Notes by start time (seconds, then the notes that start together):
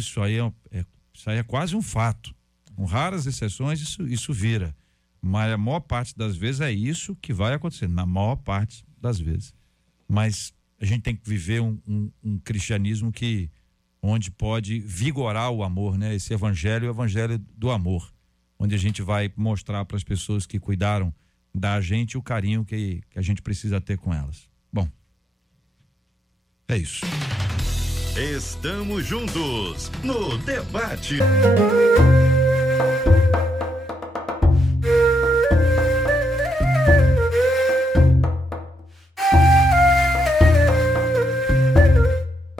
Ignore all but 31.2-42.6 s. Already playing: G2 C4 C5
31.43 A#3 A#4, darbuka ka
31.57 G#3 G#4
31.70 A#4
31.96 C3 C4 C5, darbuka dum
32.53 darbuka ka
32.80 darbuka tek
33.06 G2, darbuka dum
33.34 darbuka tek
33.61 darbuka tek
33.89 darbuka tek
34.02 darbuka ka
34.15 darbuka tek
34.29 darbuka ka
34.42 C2, darbuka dum
34.84 A#4
34.96 darbuka ka
35.23 darbuka tek
35.44 D5
35.51 A#1 C5, darbuka dum
35.78 darbuka tek
36.05 D5, darbuka tek
36.22 C5
36.33 darbuka ka
36.39 D5
36.45 F5
36.52 D#5
36.60 C3 F5, darbuka ka
36.75 D#5
36.86 C2 D5, darbuka dum
36.99 C5
37.17 A#4
37.31 C5
37.43 darbuka ka
37.69 darbuka tek
37.95 C2, darbuka dum
38.24 darbuka tek
38.52 darbuka tek
38.79 darbuka ka
39.19 G5
39.32 C2, darbuka dum
39.72 F5
39.87 darbuka ka
40.15 darbuka tek
40.26 D#5
40.41 A#1, darbuka dum
40.55 D5
40.68 C5, darbuka tek
40.96 darbuka tek
41.15 A#4
41.22 C5, darbuka ka
41.49 C3, darbuka ka
41.76 C2 D5, darbuka dum
41.86 C5
41.96 A#4
42.05 C5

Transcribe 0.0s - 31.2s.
isso aí é, é- isso aí é quase um fato. Com raras exceções, isso, isso vira. Mas a maior parte das vezes é isso que vai acontecer, na maior parte das vezes. Mas a gente tem que viver um, um- um cristianismo que onde pode vigorar o amor, né? Esse evangelho o evangelho do amor, onde a gente vai mostrar para as pessoas que cuidaram da gente o carinho que, que a gente precisa ter com elas. Bom, é isso. Estamos juntos no Debate